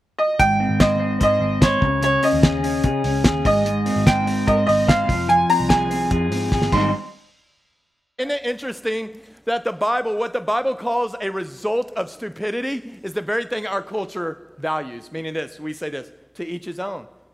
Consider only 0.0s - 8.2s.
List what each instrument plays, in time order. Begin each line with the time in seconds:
0.18 upright piano D#5
0.39 picked electric bass G#1, clean electric guitar G#2, upright piano G5, kick, closed hi-hat
0.60 clean electric guitar C4
0.69 picked electric bass G#1
0.80 clean electric guitar C5, upright piano D#5, kick, snare, closed hi-hat
1.00 clean electric guitar C4
1.20 picked electric bass G#2, clean electric guitar C5, upright piano D#5, kick, closed hi-hat
1.40 picked electric bass G#1, clean electric guitar C4
1.61 clean electric guitar C5, upright piano C#5, kick, snare, closed hi-hat
1.81 picked electric bass C#2, clean electric guitar C#3, kick
2.02 clean electric guitar C#3, upright piano C#5, closed hi-hat
2.23 clean electric guitar C#4, upright piano D#5, open hi-hat
2.33 picked electric bass D#2
2.43 clean electric guitar G#4, kick, snare, closed hi-hat
2.63 clean electric guitar C#4, open hi-hat
2.84 picked electric bass C#3, clean electric guitar G#4, kick, closed hi-hat
3.04 picked electric bass C#2, clean electric guitar C#4, open hi-hat
3.24 clean electric guitar G#4, kick, snare, closed hi-hat
3.45 picked electric bass G#1, clean electric guitar G#2, upright piano D#5, kick, open hi-hat
3.66 clean electric guitar G#2, closed hi-hat
3.86 clean electric guitar C4, open hi-hat
3.96 picked electric bass G#1
4.07 clean electric guitar C5, upright piano G5, kick, snare, closed hi-hat
4.27 clean electric guitar C4, open hi-hat
4.47 picked electric bass G#2, clean electric guitar A#4, upright piano D#5, kick, closed hi-hat
4.57 clean electric guitar C5
4.67 picked electric bass G#1, clean electric guitar C4, upright piano D#5, open hi-hat
4.87 clean electric guitar C5, upright piano F5, kick, snare, closed hi-hat
5.08 picked electric bass F1, clean electric guitar F3, kick, open hi-hat
5.28 clean electric guitar F3, upright piano G#5, closed hi-hat
5.49 clean electric guitar C4, upright piano A#5, open hi-hat
5.60 picked electric bass C2
5.69 clean electric guitar G#4, upright piano G#5, kick, snare, closed hi-hat
5.90 clean electric guitar C4, open hi-hat
6.11 picked electric bass F2, clean electric guitar G#4, kick, closed hi-hat
6.31 picked electric bass G#2, clean electric guitar C4, open hi-hat
6.52 picked electric bass G#1, clean electric guitar G#4, kick, snare
6.62 snare
6.72 picked electric bass G#1, clean electric guitar G#2 D#3 G3 C4 D#4 C5, upright piano C6, kick, crash